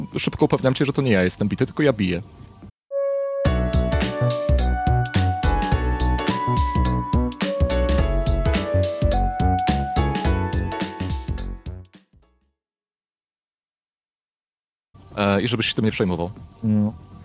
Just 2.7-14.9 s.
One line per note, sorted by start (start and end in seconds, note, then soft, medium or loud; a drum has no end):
2.90 3.49 C#5 medium
3.45 3.66 B1 loud
3.45 3.84 D4 medium
3.45 3.84 F#4 medium
3.45 3.85 A4 medium
3.45 3.85 C#5 medium
3.45 4.03 E5 loud
3.45 kick loud
3.45 closed hi-hat medium
3.45 tambourine medium
3.45 cowbell medium
3.73 3.87 B1 loud
3.73 kick medium
3.73 closed hi-hat medium
3.73 tambourine medium
3.92 4.85 D4 medium
3.92 4.86 F#4 medium
3.92 4.86 A4 medium
3.92 4.86 D5 medium
3.92 kick medium
3.92 closed hi-hat medium
4.01 4.09 B2 soft
4.01 4.56 D5 medium
4.01 snare loud
4.01 clap medium
4.01 closed hi-hat medium
4.01 tambourine medium
4.01 cowbell medium
4.21 4.28 B2 medium
4.30 open hi-hat medium
4.30 tambourine medium
4.49 4.56 B1 medium
4.49 kick medium
4.49 closed hi-hat medium
4.58 4.72 B1 loud
4.58 5.40 F#5 loud
4.58 closed hi-hat medium
4.58 tambourine medium
4.58 cowbell medium
4.87 5.01 B2 loud
4.87 kick loud
4.87 closed hi-hat medium
5.06 closed hi-hat medium
5.15 5.29 F#2 loud
5.15 snare loud
5.15 clap medium
5.15 closed hi-hat medium
5.15 tambourine medium
5.15 cowbell medium
5.43 5.57 F#1 loud
5.43 5.69 D4 medium
5.43 5.69 F#4 medium
5.43 5.69 A4 medium
5.43 5.69 B4 medium
5.43 5.75 G#5 loud
5.43 kick loud
5.43 closed hi-hat medium
5.43 tambourine medium
5.62 snare medium
5.62 closed hi-hat soft
5.71 5.93 B1 loud
5.71 6.11 D4 medium
5.71 6.11 F#4 medium
5.71 6.11 A4 medium
5.71 6.11 C#5 medium
5.71 6.32 A5 loud
5.71 kick loud
5.71 closed hi-hat medium
5.71 tambourine medium
5.71 cowbell medium
6.00 6.14 B1 loud
6.00 closed hi-hat medium
6.00 tambourine medium
6.18 7.12 D4 medium
6.18 7.12 F#4 medium
6.18 7.12 A4 medium
6.18 7.12 C#5 medium
6.18 closed hi-hat medium
6.28 6.36 B2 soft
6.28 7.14 B5 loud
6.28 snare loud
6.28 clap medium
6.28 closed hi-hat medium
6.28 tambourine medium
6.28 cowbell medium
6.47 6.54 B2 medium
6.57 kick loud
6.57 open hi-hat medium
6.57 tambourine medium
6.75 6.82 B1 medium
6.75 kick medium
6.75 closed hi-hat medium
6.85 6.99 B1 loud
6.85 closed hi-hat medium
6.85 tambourine medium
6.85 cowbell medium
7.13 7.27 B2 loud
7.13 kick loud
7.13 closed hi-hat medium
7.32 closed hi-hat medium
7.41 8.01 C#5 medium
7.41 snare loud
7.41 clap medium
7.41 closed hi-hat medium
7.41 tambourine medium
7.41 cowbell medium
7.60 7.67 B1 medium
7.60 kick medium
7.70 7.84 B1 medium
7.70 7.95 D4 medium
7.70 7.95 F#4 medium
7.70 7.96 A4 medium
7.70 7.96 C#5 medium
7.70 closed hi-hat medium
7.70 tambourine medium
7.89 7.96 C#2 medium
7.89 snare medium
7.89 closed hi-hat medium
7.98 8.19 F#1 loud
7.98 8.37 E4 medium
7.98 8.37 G#4 medium
7.98 8.38 A4 medium
7.98 8.38 C#5 medium
7.98 8.56 E5 loud
7.98 kick loud
7.98 closed hi-hat medium
7.98 tambourine medium
7.98 cowbell medium
8.26 8.40 F#1 loud
8.26 kick medium
8.26 closed hi-hat medium
8.26 tambourine medium
8.45 9.38 E4 medium
8.45 9.39 G#4 medium
8.45 9.39 A4 medium
8.45 8.50 B4 medium
8.45 kick loud
8.45 closed hi-hat medium
8.53 8.62 F#2 soft
8.53 9.15 D5 loud
8.53 9.42 E5 medium
8.53 snare loud
8.53 clap medium
8.53 closed hi-hat medium
8.53 tambourine medium
8.53 cowbell medium
8.73 8.81 F#2 loud
8.83 open hi-hat medium
8.83 tambourine medium
9.02 9.09 F#1 medium
9.02 kick medium
9.02 closed hi-hat medium
9.11 9.25 F#1 loud
9.11 10.00 F#5 loud
9.11 closed hi-hat medium
9.11 tambourine medium
9.11 cowbell medium
9.40 9.54 F#2 loud
9.40 kick loud
9.40 closed hi-hat medium
9.59 closed hi-hat medium
9.68 9.82 C#2 loud
9.68 snare loud
9.68 clap medium
9.68 closed hi-hat medium
9.68 tambourine loud
9.68 cowbell medium
9.96 10.10 C#2 loud
9.96 10.22 E4 medium
9.96 10.22 G#4 medium
9.96 10.22 A4 medium
9.96 10.22 C#5 medium
9.96 10.21 G#5 loud
9.96 kick loud
9.96 closed hi-hat medium
9.96 tambourine medium
10.15 snare medium
10.15 closed hi-hat soft
10.21 10.46 F#1 loud
10.21 10.64 E4 medium
10.21 10.64 F#4 medium
10.21 10.64 A4 medium
10.21 10.28 G#5 medium
10.21 kick loud
10.21 closed hi-hat medium
10.21 tambourine medium
10.21 cowbell medium
10.25 10.64 B4 medium
10.25 11.39 A5 loud
10.53 10.67 F#1 loud
10.53 kick medium
10.53 closed hi-hat medium
10.53 tambourine medium
10.71 11.65 E4 medium
10.71 11.65 F#4 medium
10.71 11.65 A4 medium
10.71 11.65 C#5 medium
10.71 closed hi-hat medium
10.81 10.89 F#2 soft
10.81 snare loud
10.81 clap medium
10.81 closed hi-hat medium
10.81 tambourine medium
10.81 cowbell medium
11.00 11.07 F#2 loud
11.00 snare medium
11.10 kick loud
11.10 open hi-hat medium
11.10 tambourine medium
11.28 11.35 F#1 medium
11.28 kick loud
11.28 closed hi-hat medium
11.38 11.52 F#1 loud
11.38 closed hi-hat medium
11.38 tambourine medium
11.38 cowbell medium
11.66 11.80 F#2 loud
11.66 kick loud
11.66 closed hi-hat medium
11.85 closed hi-hat medium
11.94 snare loud
11.94 clap medium
11.94 closed hi-hat medium
11.94 tambourine medium
11.94 cowbell medium
12.13 12.20 F#1 medium
12.13 kick medium
12.22 12.37 B1 loud
12.22 12.48 E4 medium
12.22 12.48 G#4 medium
12.22 12.48 A4 medium
12.22 12.49 C#5 loud
12.22 closed hi-hat medium
12.22 tambourine medium
12.41 12.49 C#2 loud
12.41 snare medium
12.41 closed hi-hat soft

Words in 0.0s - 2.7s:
szybko upewniam cię, że to nie ja jestem bity, tylko ja biję.